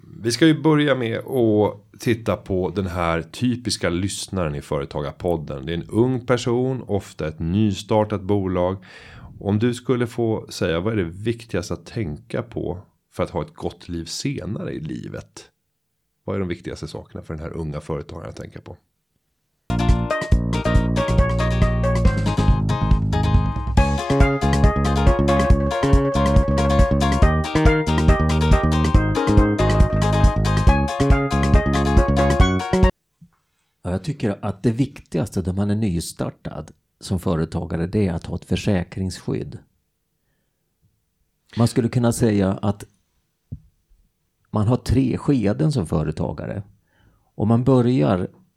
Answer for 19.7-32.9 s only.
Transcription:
Already playing: A#1
19.79 D4 F4 A#4, closed hi-hat
19.89 kick, cross-stick, closed hi-hat
20.10 D#5, closed hi-hat
20.22 cross-stick, closed hi-hat
20.32 A#1, kick, closed hi-hat
20.53 D#4 G4 A#4, cross-stick, closed hi-hat
20.64 A#1 D#4 G4 A#4 D#5, closed hi-hat
20.75 kick, closed hi-hat
20.96 D#4 G4 A#4 C#5, closed hi-hat
21.08 A#1, cross-stick, closed hi-hat
21.18 C#5, kick, closed hi-hat
21.30 cross-stick
21.39 D#4 G4 C#5 D#5, closed hi-hat
21.50 D#4 G4 C#5, closed hi-hat
21.62 D#5, kick, cross-stick, closed hi-hat
21.84 C#5, closed hi-hat
21.95 cross-stick, closed hi-hat
22.05 G#1 C5, kick, snare
22.17 snare
22.26 D#4 G#4 C5, snare
22.37 G#1 D#4 G#4 C5, snare
22.48 kick, high tom
22.60 high tom
22.69 D#4 G#4 C5, high tom
22.81 G#1, mid tom
22.91 kick, mid tom
23.02 mid tom
23.13 D#4 G#4 D#5, mid tom
23.23 D#4 G#4 C5, mid tom
23.34 kick, mid tom
23.46 floor tom
23.56 floor tom
23.67 floor tom
23.77 C#2 C#5 G#5, kick, crash
23.98 F4 G#4 C#5, closed hi-hat
24.10 C#3, cross-stick, closed hi-hat
24.20 G#4 F5, kick, closed hi-hat
24.41 C#2 F4 G#4 C#5, closed hi-hat
24.53 cross-stick, closed hi-hat
24.64 G#4 D#5, kick, closed hi-hat
24.76 C#2
24.84 F4 G#4 C5, cross-stick, closed hi-hat
24.96 F4 G#4 A#4, closed hi-hat
25.07 F4 C#5, kick, closed hi-hat
25.19 C#2
25.28 F4 G#4 C#5, closed hi-hat
25.37 C#5, cross-stick, closed hi-hat
25.44 C#5
25.50 C#2 C#5, kick, closed hi-hat
25.60 C#5
25.66 C#5
25.71 F4 A#4 C#5, closed hi-hat
25.75 C#5
25.83 C#3 C#5, cross-stick, closed hi-hat
25.89 C#5, kick, closed hi-hat
25.97 C#5
26.05 C#5
26.12 C#2 F4 A#4 C#5, closed hi-hat
26.16 C5 C#5
26.26 C#5, cross-stick, closed hi-hat
26.34 C#5, kick, closed hi-hat
26.43 C#5
26.48 C#2 C#5
26.57 F4 A#4 C#5, cross-stick, closed hi-hat
26.65 C#5
26.69 F4 A#4 C#5, closed hi-hat
26.79 C#5, kick, closed hi-hat
26.91 C#2
27.00 F4 A#4 C#5, closed hi-hat
27.12 cross-stick, closed hi-hat
27.22 D#2 G4 D#5, kick, closed hi-hat
27.44 D#4 G4 A#4, closed hi-hat
27.55 D#3, cross-stick, closed hi-hat
27.65 A#4 F5, kick, closed hi-hat
27.87 D#2 D#4 G4 A#4, closed hi-hat
27.98 cross-stick, closed hi-hat
28.08 G4 D#5, kick, closed hi-hat
28.19 D#2
28.29 D#4 G4 A#4, cross-stick, closed hi-hat
28.41 D#4 G4 A#4, closed hi-hat
28.51 G4 D#5, kick, closed hi-hat
28.63 D#2
28.72 D#4 G4 C5, closed hi-hat
28.84 cross-stick, closed hi-hat
28.94 G#1 D#4 C5, kick, closed hi-hat
29.15 C#4 D#4 G#4 A#4 C5, closed hi-hat
29.27 G#2, cross-stick, closed hi-hat
29.37 D#4 C5, kick, closed hi-hat
29.58 G#1 D#4 F#4 G#4 C5 D#5, closed hi-hat
29.67 D#5, cross-stick, closed hi-hat
29.75 D#5
29.80 D#5, kick, closed hi-hat
29.90 G#1 D#5
29.96 D#5
30.01 D#4 G#4 C5 D#5, cross-stick, closed hi-hat
30.13 D#4 G#4 C5 D#5, closed hi-hat
30.20 D#5, kick, closed hi-hat
30.28 D#5
30.36 G#1
30.45 D#4 G#4 C5, closed hi-hat
30.57 cross-stick, closed hi-hat
30.67 C#2 C#5 G#5, kick, closed hi-hat
30.88 F4 G#4 C#5, closed hi-hat
31.00 C#3, cross-stick, closed hi-hat
31.10 G#4 F5, kick, closed hi-hat
31.31 C#2 F4 G#4 C#5, closed hi-hat
31.43 cross-stick, closed hi-hat
31.54 G#4 D#5, kick, closed hi-hat
31.66 C#2
31.73 F4 G#4 C#5, cross-stick, closed hi-hat
31.85 F4 G#4 C#5, closed hi-hat
31.97 F4 C#5, kick, closed hi-hat
32.08 C#2
32.16 F4 G#4 C#5, closed hi-hat
32.30 cross-stick, closed hi-hat
32.40 F#2 F#5 C#6, kick, closed hi-hat
32.59 F#4 A#4 C#5, closed hi-hat
32.73 F#3, cross-stick, closed hi-hat
32.83 C#5 A#5, kick, closed hi-hat

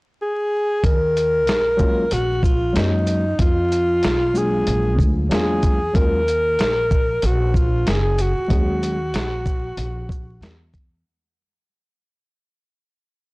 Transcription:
0.22 G#4
0.84 D#2 A#4, kick, closed hi-hat
1.17 closed hi-hat, shaker
1.47 A#1, snare, closed hi-hat
1.77 F#3 G#3 A#3 C#4 F4, kick, shaker
2.11 A#1 F#4, closed hi-hat
2.43 F4, kick, shaker
2.73 F#2 F#3 G#3 A#3 C#4 F#4, snare, closed hi-hat
2.77 D#4
3.07 closed hi-hat, shaker
3.39 F2 F4, kick, closed hi-hat
3.72 closed hi-hat, shaker
4.03 B1, snare, closed hi-hat
4.34 F#3 G#3 A#3 D4 F4, shaker
4.38 G#4
4.67 A#1, closed hi-hat
4.99 D2, kick, shaker
5.29 E2 F#3 G#3 A#3 D4 F4, snare, closed hi-hat
5.33 G#4
5.63 kick, closed hi-hat, shaker
5.94 D#2 F#3 G#3 A#3 C#4 F4 A#4, kick, closed hi-hat
6.28 closed hi-hat, shaker
6.59 A#1, snare, closed hi-hat
6.91 kick, shaker
7.22 A#1 F#4, closed hi-hat
7.54 F4, kick, shaker
7.86 F#1 G#4, snare, closed hi-hat
8.18 F#4, closed hi-hat, shaker
8.39 muted upright bass stroke
8.48 D#2 F#3 G#3 A#3 C#4 G#4, kick, closed hi-hat
8.83 closed hi-hat, shaker
9.14 A#1, snare, closed hi-hat
9.46 kick, shaker
9.77 A#1, closed hi-hat
10.09 kick, shaker
10.41 E2, snare, closed hi-hat
10.74 kick, closed hi-hat, shaker

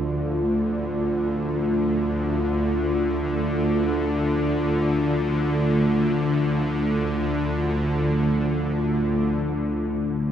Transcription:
Already playing: D2 D3 A3 F4 D5
9.46 D2 D3 A3

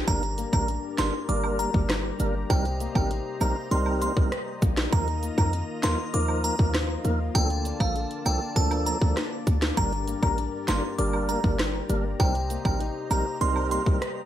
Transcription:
Already playing: D3 A3 D4 G4
0.07 G1 G2 G3 A#3 D4 G4 A#4 D5 A#5, kick, closed hi-hat, high woodblock
0.23 closed hi-hat
0.38 A#3, closed hi-hat, cabasa
0.53 A1 G3 A#3 D4 A#4 A#5, kick, high woodblock
0.68 D4, closed hi-hat
0.98 G1 G3 A#3 D4 A#4 C6, cross-stick, snare, closed hi-hat, cabasa, high woodblock
1.29 G1 G3 A#3 D4 A#4 D6, closed hi-hat
1.44 high woodblock
1.59 A#3 A#5, closed hi-hat, cabasa
1.74 G1 G3 A#3 D4 A#4, kick
1.90 G3, cross-stick, snare, closed hi-hat
2.20 G1 G3 A#3 D4 A#4, closed hi-hat, cabasa
2.50 C2 C3 G3 C4 D#4 A#4 C5 D#5 G5, kick, closed hi-hat, high woodblock
2.65 closed hi-hat
2.80 A#3, closed hi-hat, cabasa
2.95 A1 G3 C4 D#4 A#4 G5, kick, high woodblock
3.11 D#4, closed hi-hat
3.41 A#1 G3 A#3 C4 D#4 A#4 A#5, closed hi-hat, cabasa, high woodblock
3.71 C2 G3 C4 D#4 A#4 C6, closed hi-hat
3.86 high woodblock
4.02 A#3 C6, closed hi-hat, cabasa
4.17 C2 G3 C4 D#4 A#4, kick
4.32 G3, cross-stick, closed hi-hat
4.62 A#1 A#3, kick, closed hi-hat, cabasa
4.77 cross-stick, snare
4.92 D#2 D#3 F3 A#3 D#4 F4 A#4 A#5, kick, closed hi-hat, high woodblock
5.08 closed hi-hat
5.23 A#3, closed hi-hat, cabasa
5.38 F2 F3 A#3 D#4 A#4 A#5, kick, high woodblock
5.53 D#4, closed hi-hat
5.83 D#2 F3 A#3 D#4 A#4 C6, cross-stick, snare, closed hi-hat, cabasa, high woodblock
6.13 D#2 F3 A#3 D#4 A#4 D6, closed hi-hat
6.28 high woodblock
6.44 A#3 A#5, closed hi-hat, cabasa
6.59 D#2 F3 A#3 D#4 A#4, kick
6.74 F3, cross-stick, snare, closed hi-hat
7.04 D#2 F3 A#3 D#4 A#4, closed hi-hat, cabasa
7.35 D2 D3 F3 A#3 D4 A4 D5 G5 A5, kick, closed hi-hat, high woodblock
7.50 closed hi-hat
7.65 D4, closed hi-hat, cabasa
7.80 A#1 F3 A#3 D4 A4 F5, kick, high woodblock
7.96 A4, closed hi-hat
8.11 closed hi-hat
8.26 C2 F3 A#3 D4 A4 G5, closed hi-hat, cabasa, high woodblock
8.56 D2 F3 A#3 D4 A4 A5, kick, closed hi-hat
8.71 closed hi-hat, high woodblock
8.86 D4 A#5, closed hi-hat, cabasa
9.01 D2 F3 A#3 D4 A4, kick
9.17 A#3, cross-stick, snare, closed hi-hat
9.47 D2 D4, kick, closed hi-hat, cabasa
9.62 cross-stick, snare
9.77 G1 G2 G3 A#3 D4 G4 A#4 A#5, kick, closed hi-hat, high woodblock
9.93 closed hi-hat
10.08 A#3, closed hi-hat, cabasa
10.23 A1 G3 A#3 D4 A#4 A#5, kick, high woodblock
10.38 D4, closed hi-hat
10.68 G1 G3 A#3 D4 A#4 C6, cross-stick, snare, closed hi-hat, cabasa, high woodblock
10.98 G1 G3 A#3 D4 A#4 D6, closed hi-hat
11.13 high woodblock
11.29 A#3 A#5, closed hi-hat, cabasa
11.44 G1 G3 A#3 D4 A#4, kick
11.59 G3, cross-stick, snare, closed hi-hat
11.89 G1 G3 A#3 D4 A#4, closed hi-hat, cabasa
12.20 C2 C3 G3 C4 D#4 G4 A#4 C5 D#5 G5, kick, closed hi-hat, high woodblock
12.35 closed hi-hat
12.50 A#3, closed hi-hat, cabasa
12.65 A1 G3 C4 D#4 A#4 G5, kick, high woodblock
12.80 D#4, closed hi-hat
13.10 A#1 G3 A#3 C4 D#4 A#4 A#5, closed hi-hat, cabasa, high woodblock
13.41 C2 G3 C4 D#4 A#4 C6, closed hi-hat
13.56 high woodblock
13.71 A#3 C6, closed hi-hat, cabasa
13.86 C2 G3 C4 D#4 A#4, kick
14.02 G3, cross-stick, closed hi-hat

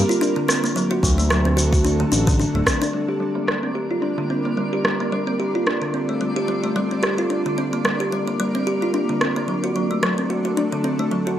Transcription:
Already playing: G3 A#3 A#4
0.09 F4, shaker
0.21 D4, shaker
0.36 D3
0.48 C4, cross-stick, shaker
0.64 A#3, shaker
0.76 F#3 A3 D4 A4, shaker
0.91 F#4
1.03 D2 F#3, kick, shaker
1.18 A3, shaker
1.30 F#3, cross-stick, shaker
1.45 C4
1.57 F#4, shaker
1.73 F#4, kick, shaker
1.85 D4, shaker
2.00 D3
2.12 A1 D4, shaker
2.27 D3, kick, shaker
2.40 D4, shaker
2.54 D1 A3
2.66 C4, kick, cross-stick, shaker
2.82 D4, shaker
2.93 G3 A#3 D4 A#4 D5
3.08 G4
3.20 G3
3.35 A#3
3.48 G3, cross-stick
3.63 C4
3.75 G4
3.91 F4
4.02 D4
4.18 D3
4.30 C4
4.45 A#3
4.57 G3
4.73 G4
4.85 G3, cross-stick
5.00 A#3
5.12 G3 C4 F4 A4
5.27 C4
5.40 G4
5.55 F4
5.67 D4, cross-stick
5.82 D3
5.94 C4
6.09 A3
6.21 G3
6.36 G4
6.48 G3
6.64 A3
6.76 G3
6.91 C4
7.03 G4, cross-stick
7.18 F4
7.30 G3 A#3 D4 A#4
7.46 D3
7.58 C4
7.73 A#3
7.85 G3, cross-stick
8.00 G4
8.12 G3
8.28 A#3
8.40 G3
8.55 C4
8.67 G4
8.82 F4
8.94 D4
9.09 D3
9.21 C4, cross-stick
9.36 A#3
9.48 F#3 A3 D4 A4
9.64 F#4
9.76 F#3
9.91 A3
10.03 F#3, cross-stick
10.18 C4
10.30 F#4
10.45 F#4
10.57 D4
10.72 D3
10.84 C4
10.99 A3
11.11 F#3
11.27 F#4

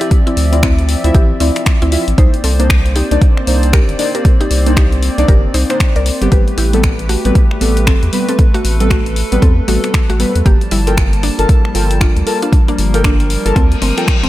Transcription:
Already playing: F3 C4 D5 E5
0.01 E4 G4, closed hi-hat
0.11 kick, closed hi-hat
0.27 C4 E4, closed hi-hat
0.37 D2, open hi-hat
0.52 C4 E4 F4 D5, closed hi-hat
0.63 C4 E4, finger snap, kick, closed hi-hat
0.79 closed hi-hat
0.89 open hi-hat
1.04 D2 C4 E4 F4 E5, closed hi-hat
1.15 A1 E4 G4, kick, closed hi-hat
1.40 D2 C4 E4 F4 D5, open hi-hat
1.56 finger snap, closed hi-hat
1.66 finger snap, kick, closed hi-hat
1.82 D2 C4 E4, closed hi-hat
1.92 C4 E4 F4 E5, open hi-hat
2.08 A1, closed hi-hat
2.18 C2 A#3 C4 D#4 C5 D5, kick, closed hi-hat
2.34 closed hi-hat
2.44 C2 C4 A4, open hi-hat
2.59 A#3 D4 D#4 C5, closed hi-hat
2.70 finger snap, kick, closed hi-hat
2.86 closed hi-hat
2.96 D#4 G4, open hi-hat
3.11 C2 A#3 D4 D#4 D5, closed hi-hat
3.22 kick, closed hi-hat
3.37 finger snap
3.47 C2 A#3 D4 D#4 C5, open hi-hat
3.63 closed hi-hat
3.73 G4 A#4, finger snap, kick, closed hi-hat
3.89 G1, closed hi-hat
3.99 A#3 D4 D#4 D5, open hi-hat
4.15 G4 A#4, closed hi-hat
4.25 kick, closed hi-hat
4.41 D#4 G4, closed hi-hat
4.51 C2, open hi-hat
4.66 A#3 D4 D#4 C5, closed hi-hat
4.77 D#4 G4, finger snap, kick, closed hi-hat
4.92 closed hi-hat
5.03 open hi-hat
5.18 C2 A#3 D4 D#4 D5, closed hi-hat
5.28 G1 G4 A#4, kick, closed hi-hat
5.54 C2 D#4 C5, open hi-hat
5.69 A#3 D4 D#4 C5, finger snap, closed hi-hat
5.80 finger snap, kick, closed hi-hat
5.96 C2 A#4 D5, closed hi-hat
6.06 open hi-hat
6.21 G1 G3 B3 C4 G4, closed hi-hat
6.32 A1 A3 G4 B4, kick, closed hi-hat
6.48 closed hi-hat
6.58 A1 E4 G4, open hi-hat
6.73 G3 B3 C4 A4, closed hi-hat
6.83 finger snap, kick, closed hi-hat
6.99 closed hi-hat
7.09 A3 F#4, open hi-hat
7.25 A1 G3 B3 C4 B4, closed hi-hat
7.35 kick, closed hi-hat
7.51 finger snap
7.61 A1 G3 B3 C4 A4, open hi-hat
7.77 closed hi-hat
7.87 C4 A4, finger snap, kick, closed hi-hat
8.03 E2, closed hi-hat
8.12 G3 B3 C4 B4, open hi-hat
8.29 C4 A4, closed hi-hat
8.39 A4, kick, closed hi-hat
8.54 A3 F#4, closed hi-hat
8.65 A1, open hi-hat
8.80 G3 B3 C4 A4, closed hi-hat
8.90 A3 F#4, finger snap, kick, closed hi-hat
9.06 closed hi-hat
9.16 open hi-hat
9.32 A1 G3 B3 C4 B4, closed hi-hat
9.42 E2 C4 A4, kick, closed hi-hat
9.68 A1 G3 A3 B3 C4 F#4 A4, open hi-hat
9.84 finger snap, closed hi-hat
9.94 finger snap, kick, closed hi-hat
10.10 A1 A3 F#4, closed hi-hat
10.20 G3 B3 C4 B4, open hi-hat
10.36 E2, closed hi-hat
10.46 G1 F3 G3 A#3 G4 A5, kick, closed hi-hat
10.61 closed hi-hat
10.71 G1 G3 E4, open hi-hat
10.87 F4 A4 A#4 G5, closed hi-hat
10.97 finger snap, kick, closed hi-hat
11.13 closed hi-hat
11.23 A#3 D4, open hi-hat
11.38 G1 F4 A4 A#4 A5, closed hi-hat
11.49 kick, closed hi-hat
11.65 finger snap
11.74 G1 F4 A4 A#4 G5, open hi-hat
11.91 closed hi-hat
12.01 D4 F4, finger snap, kick, closed hi-hat
12.16 D2, closed hi-hat
12.26 F4 A4 A#4 A5, open hi-hat
12.42 D4 F4, closed hi-hat
12.52 A#4, kick, closed hi-hat
12.68 A#3 D4, closed hi-hat
12.78 G1, open hi-hat
12.94 F4 A4 A#4 G5, closed hi-hat
13.04 A#3 D4, finger snap, kick, closed hi-hat
13.20 closed hi-hat
13.30 open hi-hat
13.45 G1 F4 A4 A#4 A5, closed hi-hat
13.56 D2 A3 C4, kick, closed hi-hat, reverse cymbal
13.72 closed hi-hat
13.82 G1 A3 C4, open hi-hat
13.97 F4 A4 A#4 G5, finger snap, closed hi-hat
14.08 finger snap, kick, closed hi-hat
14.23 F1 A3 C4, closed hi-hat

